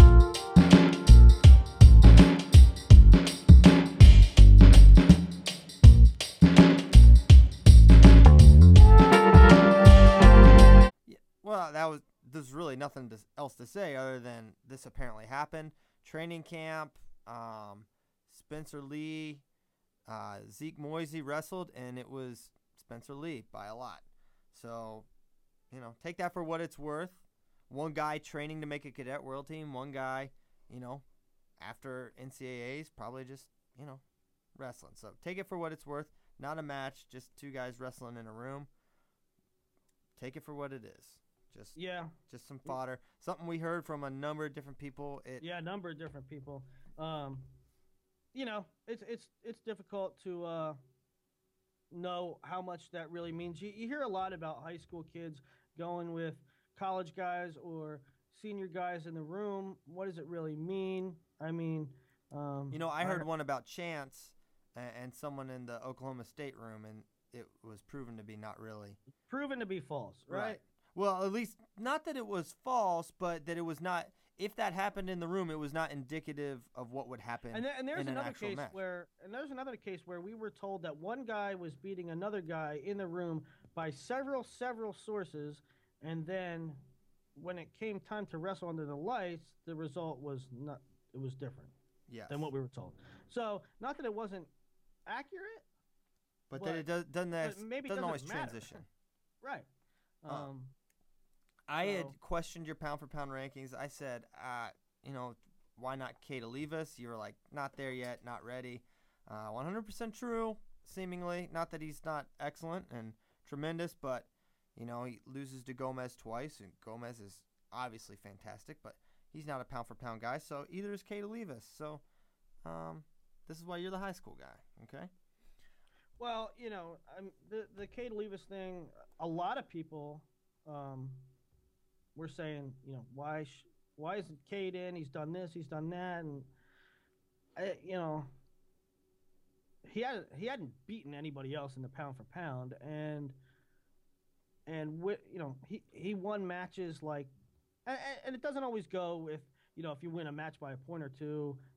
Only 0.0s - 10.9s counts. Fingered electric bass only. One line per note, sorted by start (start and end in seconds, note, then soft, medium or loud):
0.00 0.17 A#1 medium
1.09 1.27 A#1 medium
1.82 2.00 A1 medium
2.03 2.16 A1 medium
2.91 3.10 G1 medium
4.01 4.20 G1 medium
4.38 4.70 G1 medium
4.75 4.93 G1 medium
5.84 6.03 A#1 medium
6.94 7.13 A#1 medium
7.67 8.26 A1 medium
8.26 8.62 D2 medium
8.62 8.75 F2 medium
8.77 8.95 G1 medium
9.86 10.05 G1 medium
10.23 10.56 G1 medium
10.60 10.78 G1 medium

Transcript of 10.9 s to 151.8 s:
yeah, well, that was there's really nothing to, else to say other than this apparently happened. Training camp, um, Spencer Lee, uh, Zeke Moisey wrestled, and it was Spencer Lee by a lot. So, you know, take that for what it's worth. One guy training to make a cadet world team, one guy, you know, after NCAAs, probably just, you know, wrestling. So take it for what it's worth. Not a match, just two guys wrestling in a room. Take it for what it is. Just Yeah, just some fodder. Something we heard from a number of different people. It yeah, a number of different people. Um, you know, it's it's it's difficult to uh, know how much that really means. You, you hear a lot about high school kids going with college guys or senior guys in the room. What does it really mean? I mean, um, You know, I heard one about Chance and, and someone in the Oklahoma State room, and it was proven to be not really proven to be false, right? Well, at least not that it was false, but that it was not. If that happened in the room, it was not indicative of what would happen And, there, and there's an another actual case match. where and there's another case where we were told that one guy was beating another guy in the room by several several sources, and then when it came time to wrestle under the lights, the result was not. It was different yes, than what we were told. So not that it wasn't accurate, but, but- that it does, doesn't maybe doesn't doesn't always matter. transition. right? Uh, Um, I So- had questioned your pound for pound rankings. I said, uh, you know, why not Cade Olivas? You were like, not there yet, not ready. Uh, 100% true, seemingly. Not that he's not excellent and tremendous, but, you know, he loses to Gomez twice, and Gomez is obviously fantastic, but he's not a pound for pound guy. So either is Cade Olivas. So um, this is why you're the high school guy. Okay. Well, you know, I'm, the the Cade Olivas thing. A lot of people um, were saying, you know, why sh- why isn't Cade in? He's done this, he's done that, and I, you know, he had he hadn't beaten anybody else in the pound for pound, and and wi- you know he he won matches like, and, and it doesn't always go if you know if you win a match by a point or two,